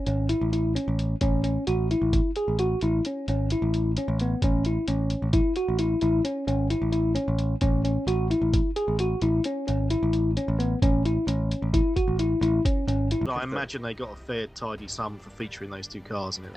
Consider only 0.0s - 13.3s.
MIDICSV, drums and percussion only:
0, 0, Header, 1, 2, 480
1, 0, Start_track
1, 0, Key_signature, 3, "major"
1, 0, Tempo, 457317
1, 1277, Time_signature, 7, 2, 24, 8
1, 13915, End_track
2, 0, Start_track
2, 0, Title_t, "Drums"
2, 68, Note_on_c, 9, 42, 52
2, 173, Note_off_c, 9, 42, 0
2, 307, Note_on_c, 9, 42, 70
2, 412, Note_off_c, 9, 42, 0
2, 556, Note_on_c, 9, 42, 50
2, 661, Note_off_c, 9, 42, 0
2, 801, Note_on_c, 9, 42, 69
2, 906, Note_off_c, 9, 42, 0
2, 1039, Note_on_c, 9, 42, 49
2, 1144, Note_off_c, 9, 42, 0
2, 1269, Note_on_c, 9, 42, 68
2, 1273, Note_on_c, 9, 36, 91
2, 1374, Note_off_c, 9, 42, 0
2, 1378, Note_off_c, 9, 36, 0
2, 1511, Note_on_c, 9, 42, 53
2, 1616, Note_off_c, 9, 42, 0
2, 1753, Note_on_c, 9, 42, 65
2, 1858, Note_off_c, 9, 42, 0
2, 2004, Note_on_c, 9, 42, 48
2, 2109, Note_off_c, 9, 42, 0
2, 2237, Note_on_c, 9, 36, 87
2, 2237, Note_on_c, 9, 42, 69
2, 2342, Note_off_c, 9, 36, 0
2, 2342, Note_off_c, 9, 42, 0
2, 2473, Note_on_c, 9, 42, 48
2, 2578, Note_off_c, 9, 42, 0
2, 2715, Note_on_c, 9, 42, 65
2, 2820, Note_off_c, 9, 42, 0
2, 2953, Note_on_c, 9, 42, 50
2, 3058, Note_off_c, 9, 42, 0
2, 3199, Note_on_c, 9, 42, 67
2, 3304, Note_off_c, 9, 42, 0
2, 3442, Note_on_c, 9, 42, 49
2, 3547, Note_off_c, 9, 42, 0
2, 3678, Note_on_c, 9, 42, 68
2, 3783, Note_off_c, 9, 42, 0
2, 3924, Note_on_c, 9, 42, 50
2, 4029, Note_off_c, 9, 42, 0
2, 4163, Note_on_c, 9, 42, 69
2, 4267, Note_off_c, 9, 42, 0
2, 4403, Note_on_c, 9, 42, 50
2, 4508, Note_off_c, 9, 42, 0
2, 4641, Note_on_c, 9, 36, 89
2, 4641, Note_on_c, 9, 42, 71
2, 4746, Note_off_c, 9, 36, 0
2, 4746, Note_off_c, 9, 42, 0
2, 4877, Note_on_c, 9, 42, 53
2, 4982, Note_off_c, 9, 42, 0
2, 5118, Note_on_c, 9, 42, 73
2, 5223, Note_off_c, 9, 42, 0
2, 5354, Note_on_c, 9, 42, 54
2, 5459, Note_off_c, 9, 42, 0
2, 5595, Note_on_c, 9, 42, 68
2, 5599, Note_on_c, 9, 36, 89
2, 5700, Note_off_c, 9, 42, 0
2, 5704, Note_off_c, 9, 36, 0
2, 5832, Note_on_c, 9, 42, 51
2, 5937, Note_off_c, 9, 42, 0
2, 6073, Note_on_c, 9, 42, 65
2, 6178, Note_off_c, 9, 42, 0
2, 6311, Note_on_c, 9, 42, 51
2, 6416, Note_off_c, 9, 42, 0
2, 6557, Note_on_c, 9, 42, 68
2, 6662, Note_off_c, 9, 42, 0
2, 6801, Note_on_c, 9, 42, 50
2, 6906, Note_off_c, 9, 42, 0
2, 7036, Note_on_c, 9, 42, 62
2, 7141, Note_off_c, 9, 42, 0
2, 7269, Note_on_c, 9, 42, 49
2, 7374, Note_off_c, 9, 42, 0
2, 7510, Note_on_c, 9, 42, 63
2, 7615, Note_off_c, 9, 42, 0
2, 7752, Note_on_c, 9, 42, 47
2, 7857, Note_off_c, 9, 42, 0
2, 7988, Note_on_c, 9, 42, 66
2, 7994, Note_on_c, 9, 36, 92
2, 8093, Note_off_c, 9, 42, 0
2, 8099, Note_off_c, 9, 36, 0
2, 8237, Note_on_c, 9, 42, 49
2, 8342, Note_off_c, 9, 42, 0
2, 8478, Note_on_c, 9, 42, 76
2, 8583, Note_off_c, 9, 42, 0
2, 8723, Note_on_c, 9, 42, 51
2, 8828, Note_off_c, 9, 42, 0
2, 8959, Note_on_c, 9, 36, 88
2, 8959, Note_on_c, 9, 42, 75
2, 9064, Note_off_c, 9, 36, 0
2, 9064, Note_off_c, 9, 42, 0
2, 9197, Note_on_c, 9, 42, 55
2, 9302, Note_off_c, 9, 42, 0
2, 9435, Note_on_c, 9, 42, 69
2, 9540, Note_off_c, 9, 42, 0
2, 9672, Note_on_c, 9, 42, 51
2, 9777, Note_off_c, 9, 42, 0
2, 9911, Note_on_c, 9, 42, 71
2, 10016, Note_off_c, 9, 42, 0
2, 10159, Note_on_c, 9, 42, 52
2, 10264, Note_off_c, 9, 42, 0
2, 10395, Note_on_c, 9, 42, 68
2, 10500, Note_off_c, 9, 42, 0
2, 10635, Note_on_c, 9, 42, 48
2, 10740, Note_off_c, 9, 42, 0
2, 10882, Note_on_c, 9, 42, 62
2, 10987, Note_off_c, 9, 42, 0
2, 11126, Note_on_c, 9, 42, 46
2, 11231, Note_off_c, 9, 42, 0
2, 11360, Note_on_c, 9, 36, 94
2, 11361, Note_on_c, 9, 42, 66
2, 11465, Note_off_c, 9, 36, 0
2, 11466, Note_off_c, 9, 42, 0
2, 11603, Note_on_c, 9, 42, 50
2, 11708, Note_off_c, 9, 42, 0
2, 11839, Note_on_c, 9, 42, 70
2, 11944, Note_off_c, 9, 42, 0
2, 12085, Note_on_c, 9, 42, 52
2, 12190, Note_off_c, 9, 42, 0
2, 12320, Note_on_c, 9, 36, 88
2, 12321, Note_on_c, 9, 42, 69
2, 12425, Note_off_c, 9, 36, 0
2, 12426, Note_off_c, 9, 42, 0
2, 12559, Note_on_c, 9, 36, 64
2, 12559, Note_on_c, 9, 42, 50
2, 12664, Note_off_c, 9, 36, 0
2, 12664, Note_off_c, 9, 42, 0
2, 12797, Note_on_c, 9, 42, 65
2, 12902, Note_off_c, 9, 42, 0
2, 13042, Note_on_c, 9, 42, 52
2, 13147, Note_off_c, 9, 42, 0
2, 13280, Note_on_c, 9, 36, 91
2, 13284, Note_on_c, 9, 42, 78
2, 13385, Note_off_c, 9, 36, 0
2, 13388, Note_off_c, 9, 42, 0
2, 13523, Note_on_c, 9, 42, 52
2, 13627, Note_off_c, 9, 42, 0
2, 13760, Note_on_c, 9, 42, 68
2, 13865, Note_off_c, 9, 42, 0
2, 13915, End_track
0, 0, End_of_file